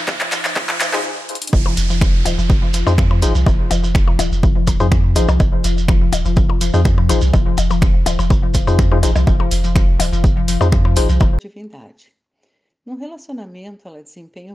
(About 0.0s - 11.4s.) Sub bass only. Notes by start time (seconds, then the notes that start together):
0.32 D#1
0.45 F1
0.93 F2
1.53 F1
1.77 F1
2.26 D#1
2.38 F1
2.87 F2
3.22 G#1
3.35 C2
3.46 F1
3.71 F1
4.19 D#1
4.32 F1
4.80 F2
5.16 G#1
5.29 C2
5.40 F1
5.64 F1
6.13 D#1
6.25 F1
6.74 F2
7.09 G#1
7.22 C2
7.34 F1
7.58 F1
8.06 D#1
8.19 F1
8.67 F2
9.03 G#1
9.16 C2
9.27 F1
9.51 F1
10.00 D#1
10.12 F1
10.61 F2
10.96 G#1
11.09 C2
11.21 F1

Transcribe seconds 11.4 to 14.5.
divindade. No relacionamento, ela desempenha